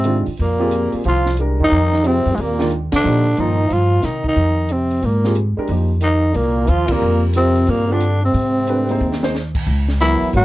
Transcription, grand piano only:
0.04 0.24 D#3 medium
0.04 0.24 G#3 medium
0.04 0.25 D4 soft
0.04 0.25 F4 medium
0.59 1.02 C4 medium
0.59 1.03 F4 medium
0.59 1.02 G4 medium
0.59 1.03 G#4 medium
1.39 1.58 G#3 medium
1.39 1.58 D4 medium
1.39 1.59 G4 medium
1.39 1.59 A#4 medium
2.06 2.55 C4 soft
2.06 2.56 F4 soft
2.06 2.55 G4 medium
2.06 2.56 G#4 medium
2.59 2.70 D#3 medium
2.59 2.70 G#3 medium
2.59 2.70 D4 medium
2.59 2.70 F4 medium
3.04 3.23 F3 medium
3.04 3.23 A#3 medium
3.04 3.24 D#4 medium
3.04 3.24 G4 medium
3.38 3.57 F3 medium
3.38 3.57 A#3 soft
3.38 3.57 D#4 soft
3.38 3.58 F4 medium
5.25 5.35 G3 medium
5.25 5.35 C4 medium
5.25 5.36 F4 medium
5.25 5.36 G#4 medium
5.57 5.68 G#3 medium
5.57 5.69 D4 medium
5.57 5.69 G4 medium
5.57 5.69 A#4 medium
5.70 5.89 F3 soft
5.70 5.89 A#3 soft
5.70 5.90 D#4 soft
5.70 5.90 G4 medium
6.91 7.33 G3 medium
6.91 7.34 C4 medium
6.91 7.34 F4 medium
6.91 7.34 A#4 medium
7.35 7.85 G3 medium
7.35 7.86 C4 soft
7.35 7.86 F4 medium
7.35 7.86 A#4 medium
7.90 8.01 G3 medium
7.90 8.01 C4 medium
7.90 8.01 F4 medium
7.90 8.02 G4 medium
8.68 8.87 A3 medium
8.68 8.88 D4 soft
8.68 8.88 G4 soft
8.68 8.88 B4 medium
8.90 9.18 A#3 medium
8.90 9.19 D#4 medium
8.90 9.19 G#4 medium
8.90 9.19 C5 medium
9.23 9.33 A#3 medium
9.23 9.33 D#4 medium
9.23 9.33 G#4 medium
9.23 9.34 C5 medium
10.00 10.44 F#3 medium
10.00 10.44 B3 medium
10.00 10.44 E4 medium
10.00 10.44 A#4 medium

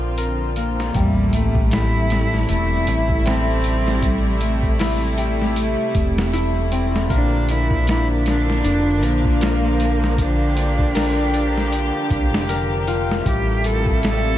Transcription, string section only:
0.00 0.91 D3 medium
0.00 0.91 F3 medium
0.00 0.92 C4 medium
0.00 0.91 F4 medium
0.94 7.06 C3 medium
0.94 7.06 G3 medium
0.94 7.06 A3 medium
0.94 7.06 E4 medium
7.10 13.22 D3 medium
7.10 13.22 F3 medium
7.10 13.21 A#3 medium
7.10 10.15 D4 medium
10.18 13.23 G4 loud
13.25 14.37 C3 medium
13.25 14.37 G3 medium
13.25 14.37 A3 medium
13.25 14.37 E4 medium

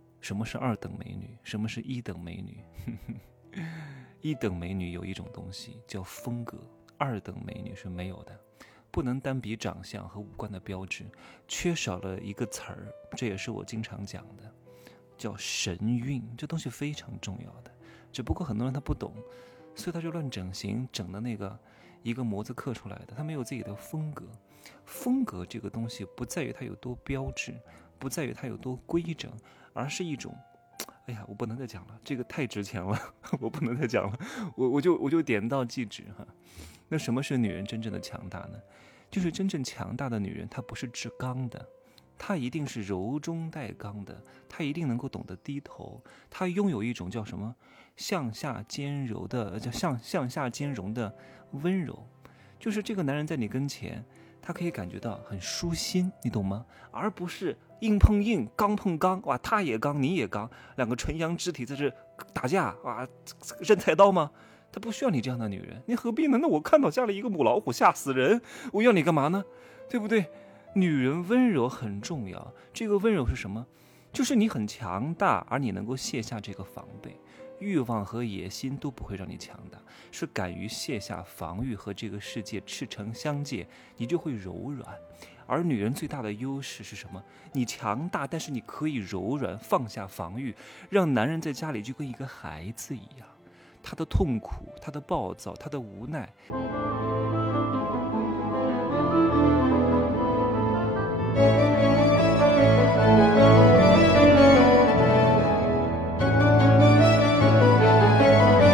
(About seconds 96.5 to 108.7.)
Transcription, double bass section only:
96.52 97.68 A1 medium
97.71 98.90 G#1 medium
98.90 99.28 F1 medium
99.31 99.71 E1 medium
99.72 100.12 E1 medium
100.12 101.16 A1 medium
101.36 101.72 A1 medium
101.77 102.13 A1 loud
102.17 102.52 A1 loud
102.57 102.92 A1 loud
102.97 103.31 A1 loud
103.36 103.71 A1 loud
103.76 104.92 F#1 loud
104.97 105.98 E1 medium
106.20 107.36 A1 medium
107.40 108.19 A1 loud
108.20 108.60 G#1 loud
108.59 108.74 F#1 loud

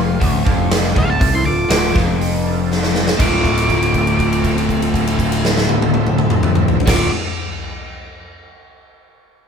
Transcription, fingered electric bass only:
0.00 0.18 F1 loud
0.22 0.45 D1 medium
0.47 0.93 F1 loud
0.96 1.19 D1 medium
1.21 1.44 C2 medium
1.46 1.69 D1 medium
1.70 1.93 D1 medium
1.96 3.16 F1 medium
3.20 6.78 D1 medium
6.87 7.08 D1 medium

